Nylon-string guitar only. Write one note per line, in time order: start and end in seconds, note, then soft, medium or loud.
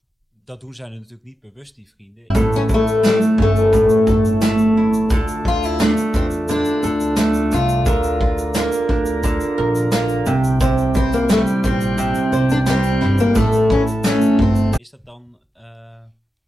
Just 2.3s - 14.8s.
2.30 2.42 G3 medium
2.30 2.42 C4 medium
2.30 2.69 E4 medium
2.35 3.72 A2 medium
2.35 4.07 A4 medium
2.69 4.76 E4 medium
3.03 4.42 A3 medium
3.38 5.17 C#4 medium
3.73 5.17 A2 medium
4.07 5.12 A4 medium
4.42 5.80 A3 medium
4.77 5.18 E4 medium
5.12 6.49 D3 medium
5.12 6.82 A4 medium
5.46 7.52 F4 medium
5.80 7.16 A3 medium
6.15 8.89 D4 medium
6.49 7.86 D3 medium
6.84 7.86 A4 medium
7.17 7.93 A3 medium
7.52 8.21 F4 medium
7.87 9.23 D3 medium
7.87 9.57 A#4 medium
8.21 10.34 F4 medium
8.56 9.91 A#3 medium
8.90 10.34 D4 medium
9.24 10.34 D3 medium
9.58 10.34 A#4 medium
9.93 10.34 A#3 medium
10.26 10.59 C3 medium
10.61 11.97 C3 medium
10.61 12.31 C5 medium
10.96 13.01 E4 medium
11.29 12.66 G3 medium
11.65 13.43 C4 medium
11.98 13.35 C3 medium
12.33 13.35 C5 medium
12.67 13.43 G3 medium
13.01 13.70 E4 medium
13.35 14.72 A2 medium
13.35 14.78 A4 medium
13.70 14.78 E4 medium
14.04 14.78 A3 medium
14.73 14.78 C3 medium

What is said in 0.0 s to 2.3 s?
dat doen zij natuurlijk niet bewust, die vrienden.